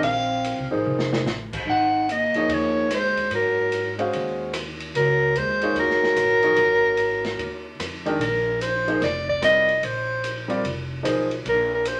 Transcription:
0.02 A#1 C4 F5, ride
0.44 hi-hat pedal, ride
0.58 C2
0.71 A1 F3 A#3 D#4 G#4 C5
0.85 F1
0.99 snare
1.13 snare
1.24 A1, snare, hi-hat pedal
1.53 kick, crash
1.67 G#1 D#4 F#5
2.09 A#3 D#5, hi-hat pedal, ride
2.33 F3 A#3 D#4 G#4 C#5, muted upright bass stroke, ride
2.48 D#2, ride
2.53 A#3 C#5
2.91 G#3, cross-stick, hi-hat pedal, ride
2.95 C5
3.16 D#2, ride
3.31 G#2 F#3, ride
3.35 A#4
3.72 hi-hat pedal, ride
3.99 G#3 C#4 F#4 C5 F5, ride
4.13 D#2, ride
4.53 cross-stick, hi-hat pedal, ride
4.80 ride
4.94 C#2 F#3 A#4, ride
5.35 D#2 G#3 C5, hi-hat pedal, ride
5.61 A#3 D#4 F4 G#4 C#5, ride
5.76 D#2 F#3 A#4, ride
5.90 snare
6.03 snare
6.16 A1, cross-stick, hi-hat pedal, ride
6.42 F3 A#3 D#4 G#4 C#5, ride
6.56 G#1, ride
6.97 hi-hat pedal, ride
7.25 snare, ride
7.38 D#2, ride
7.79 F2, cross-stick, hi-hat pedal, ride
8.06 D#3 G#3 D4 G4 A#4, ride
8.19 A#1 A#4, ride
8.61 C5, hi-hat pedal, ride
8.87 F3 A#3 D#4 G#4 C5, ride
9.01 F1 D5, snare, ride
9.28 D5, kick
9.41 G3 C4 F4 A#4 D5 D#5, cross-stick, hi-hat pedal, ride
9.69 ride
9.83 A#1 C5, ride
10.24 hi-hat pedal, ride
10.48 G3 C4 F4 A#4 D5, ride
10.64 F1, ride
11.03 B1 F3 A#3 D#4 G#4 C5, cross-stick, hi-hat pedal, ride
11.31 ride
11.45 A#1 A#4, ride
11.74 A#4
11.85 C5, hi-hat pedal, ride

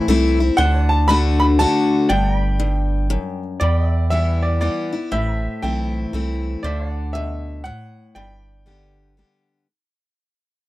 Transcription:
Already playing: C5 E5 A5
0.08 C2 E3 A3 C4 E4
0.40 C4 E4
0.57 D2 D3 C5 F#5 A5
0.83 D5
0.89 A5
1.08 D3 A3 D4 F#4 B5
1.40 B5
1.59 D3 A3 D4 F#4 A5
2.09 G1 G2 D5 F#5 G5 A5
2.31 G5
2.37 B5
2.60 G2
3.10 F#2
3.60 E2 D5 G5 B5
3.87 E5
4.10 E3 G3 B3 E4 E5
4.43 D5
4.61 E3 G3 B3 E4 D5
4.92 B3 E4
5.12 A1 A2 C5 E5 B5
5.39 A5
5.62 B1 E3 A3 C4 E4 G5
6.13 C2 E3 A3 C4 E4
6.63 D2 D3 C5 D5 E5 A5
6.90 D5 F#5
7.13 B2 E5
7.64 A2 F#5
8.15 G1 G2 D5 G5 B5
8.66 D3 G3 B3 G4
9.17 D3 G3 B3 G4

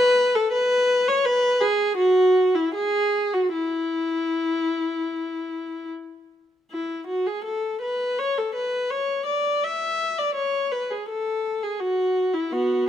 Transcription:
Already playing: B4
0.35 A4
0.52 B4
1.08 C#5
1.26 B4
1.61 G#4
1.97 F#4
2.55 E4
2.74 G#4
3.33 F#4
3.52 E4
6.71 E4
7.07 F#4
7.26 G#4
7.44 A4
7.81 B4
8.19 C#5
8.37 A4
8.55 B4
8.90 C#5
9.26 D5
9.64 E5
10.18 D5
10.35 C#5
10.71 B4
10.90 G#4
11.09 A4
11.62 G#4
11.80 F#4
12.34 E4
12.52 B3 F#4

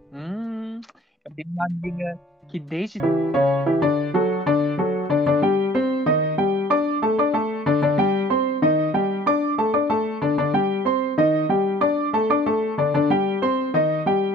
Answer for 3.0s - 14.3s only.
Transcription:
3.03 E3 E4 G4
3.34 C#3 C#4 C#5
3.66 E3 E4 G4
3.82 D3 D4 D5
4.14 F#3 F#4 A4
4.46 D3 D4 D5
4.78 F#3 F#4 A4
5.09 D3 D4 D5
5.26 D3 D4 D5
5.42 G3 G4 G5
5.75 C4 C5 C6
6.06 D#3 D#4 D#5
6.38 G3 G4 G5
6.70 D4 D5 D6
7.02 A3 A4 A5
7.18 D4 D5 D6
7.34 A3 A4 A5
7.66 D3 D4 D5
7.82 D3 D4 D5
7.98 G3 G4 G5
8.30 C4 C5 C6
8.62 D#3 D#4 D#5
8.94 G3 G4 G5
9.26 D4 D5 D6
9.58 A3 A4 A5
9.74 D4 D5 D6
9.90 A3 A4 A5
10.22 D3 D4 D5
10.38 D3 D4 D5
10.54 G3 G4 G5
10.85 C4 C5 C6
11.18 D#3 D#4 D#5
11.49 G3 G4 G5
11.81 D4 D5 D6
12.13 A3 A4 A5
12.30 D4 D5 D6
12.46 A3 A4 A5
12.78 D3 D4 D5
12.94 D3 D4 D5
13.10 G3 G4 G5
13.42 C4 C5 C6
13.74 D#3 D#4 D#5
14.06 G3 G4 G5

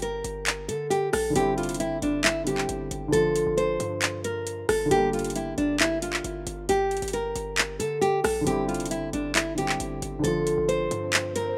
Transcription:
Already playing: G1 D3 G3 A#3 G4 A#4
0.02 A#4, closed hi-hat
0.24 G1, closed hi-hat
0.47 clap, closed hi-hat
0.68 D3 A4, closed hi-hat
0.90 G4, closed hi-hat
1.13 A#1 A4, cross-stick, open hi-hat
1.30 D3 G3
1.36 G1 C4 E4 G4, closed hi-hat
1.41 G4
1.57 F4, closed hi-hat
1.63 closed hi-hat
1.69 F1, closed hi-hat
1.74 closed hi-hat
1.80 E4, closed hi-hat
1.86 G1
2.02 G1 D4, closed hi-hat
2.24 E4, clap, closed hi-hat
2.44 D3 G3 C4 G4, closed hi-hat
2.48 E4 G4
2.58 clap
2.69 G1, closed hi-hat
2.91 G1, closed hi-hat
3.08 D3 F3
3.12 G1 F4 A4, closed hi-hat
3.36 closed hi-hat
3.47 G1
3.57 C5, closed hi-hat
3.80 G2, closed hi-hat
4.02 clap, closed hi-hat
4.24 A#4, closed hi-hat
4.47 closed hi-hat
4.69 G1 A4, cross-stick, open hi-hat
4.86 D3 G3
4.91 G1 A#3 G4, closed hi-hat
4.96 A#4
5.13 F4, closed hi-hat
5.19 closed hi-hat
5.24 closed hi-hat
5.30 closed hi-hat
5.36 E4, closed hi-hat
5.58 G1 D4, closed hi-hat
5.80 E4, clap, closed hi-hat
6.02 F4, closed hi-hat
6.13 clap
6.24 G1, closed hi-hat
6.47 G1, closed hi-hat
6.69 G1 G4, closed hi-hat
6.91 closed hi-hat
6.97 closed hi-hat
7.02 G1, closed hi-hat
7.08 closed hi-hat
7.13 A#4, closed hi-hat
7.36 G1, closed hi-hat
7.58 clap, closed hi-hat
7.80 D3 A4, closed hi-hat
8.01 G4, closed hi-hat
8.24 A#1 A4, cross-stick, open hi-hat
8.41 D3 G3
8.47 G1 C4 E4 G4, closed hi-hat, swell
8.52 G4
8.68 F4, closed hi-hat
8.74 closed hi-hat
8.80 F1, closed hi-hat
8.86 closed hi-hat
8.91 E4, closed hi-hat
8.97 G1
9.13 G1 D4, closed hi-hat
9.35 E4, clap, closed hi-hat
9.55 D3 G3 C4 G4, closed hi-hat
9.59 E4 G4
9.69 clap
9.80 G1, closed hi-hat
10.02 G1, closed hi-hat
10.19 D3 F3
10.24 G1 F4 A4, closed hi-hat
10.47 closed hi-hat
10.58 G1
10.69 C5, closed hi-hat
10.91 G2, closed hi-hat
11.13 clap, closed hi-hat
11.36 A#4, closed hi-hat

